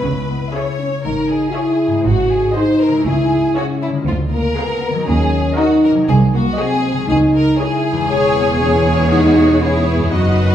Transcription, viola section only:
0.54 G#4 C#5
1.54 G#4 C#5
2.56 G#4 C5
3.56 G#4 C#5
4.57 G#4 A#4
5.57 F#4 A#4
6.58 F#4 G#4
7.59 G#4
8.10 G#4
8.60 G#4
9.62 G#4
10.14 F#4 B4

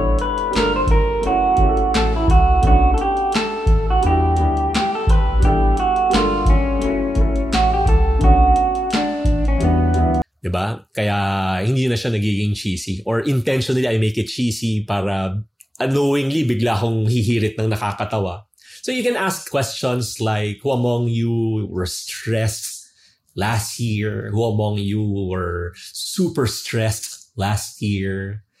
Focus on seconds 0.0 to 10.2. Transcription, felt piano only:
Already playing: G3 B3 D4 E4 A4
0.51 G3 A#3 D4
0.56 F4 A4
1.21 F#3 A3 C#4
1.26 E4 F#4
1.56 F#3 A3 C#4
1.61 E4 G4
1.69 A4
2.61 A3 B3 C#4
2.66 D4 F#5
4.01 G3 B3 D4
4.06 E4 F#4
4.36 G3 B3 D4
4.41 E4 G4
5.39 G3 B3 D4
5.45 E4 A4
6.09 G3 A#3 D4
6.15 F4 A4
6.79 F#3 A3 C#4
6.84 E4 F#4
7.14 F#3 A3 C#4
7.20 E4 A4
8.18 D3 A3 B3
8.23 C#4 F#4
9.58 E3 G3 B3
9.63 D4 F#4
9.94 E3 G3 B3
9.98 D4 E4

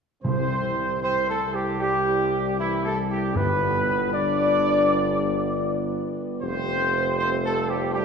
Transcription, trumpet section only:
0.24 C5
1.02 C5
1.29 A4
1.54 G4
1.80 G4
2.59 E4
2.85 A4
3.10 G4
3.36 B4
4.12 D5
6.42 C5
7.19 C5
7.45 A4
7.69 G4
7.94 G4

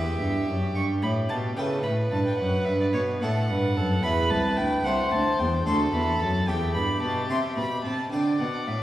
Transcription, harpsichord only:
Already playing: E2 B3 E4 G4
0.21 G2
0.48 F#2
0.75 G2
1.03 A2
1.30 B2
1.57 C#3 A3 E4 A4
1.85 A2
2.12 G2
2.39 F#2
2.66 G2
2.95 B2
3.22 A2 A3 D4 A4
3.50 G2
3.77 F#2
4.04 E2 E4 G4 B4
4.31 C2
4.58 D2
4.85 C2 E4 G4 C5
5.12 D2
5.40 E2
5.66 D2 D4 F#4 A4
5.94 E2
6.21 F#2
6.48 E2 B3 G4 E5
6.75 G2
7.02 B2
7.29 C3 C4 G4 E5
7.56 B2
7.85 C3
8.12 D3 C4 D4 D5
8.40 B2
8.68 A2

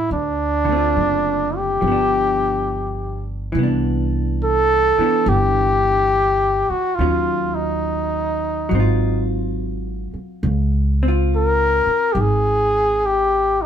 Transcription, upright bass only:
0.11 D2
0.96 F#1
1.82 G1
3.55 C2
4.98 muted upright bass stroke
5.26 G1
6.70 muted upright bass stroke
6.99 D#2
8.71 G#1
10.14 muted upright bass stroke
10.43 C#2
11.86 muted upright bass stroke
12.15 G#1

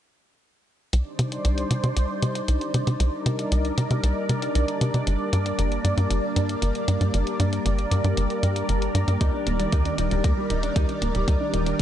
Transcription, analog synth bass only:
0.93 C2
1.19 C3
1.45 C2
1.71 C3
1.84 C3
1.97 C2
2.22 C3
2.48 C2
2.74 C3
2.87 C3
3.00 C2
3.26 C3
3.52 C2
3.78 C3
3.91 C3
4.03 C2
4.29 C3
4.55 C2
4.81 C3
4.94 C3
5.07 G1
5.33 G2
5.59 G1
5.84 G2
5.97 G2
6.10 G1
6.36 G2
6.62 G1
6.88 G2
7.01 G2
7.14 G1
7.40 G2
7.66 G1
7.91 G2
8.04 G2
8.17 G1
8.43 G2
8.69 G1
8.95 G2
9.08 G2
9.21 D#2
9.47 D#1
9.73 D#2
9.98 D#1
10.11 D#1
10.24 D#2
10.50 D#1
10.76 D#2
11.02 D#1
11.15 D#1
11.28 D#2
11.54 D#1

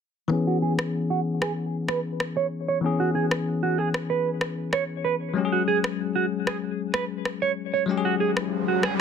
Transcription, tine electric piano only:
0.28 E3 B3 C#4
0.33 G#4
2.81 E3 B3 C#4
2.86 G#4
5.34 F#3 G#3 C#4
5.38 G4
5.45 G#4
7.86 F#3 G#3 C#4
7.91 G4
7.98 G#4

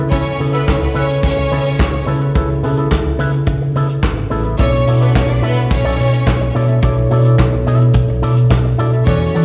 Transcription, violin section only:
0.12 C#4 C#5
0.53 B3 B4
0.69 C#4 C#5
0.82 B3 B4
0.96 C#4 C#5
1.24 C#4 C#5
4.60 C#4 C#5
5.00 B3 B4
5.15 C#4 C#5
5.29 D4 D5
5.42 B3 B4
5.71 C#4 C#5
9.07 C#4 C#5

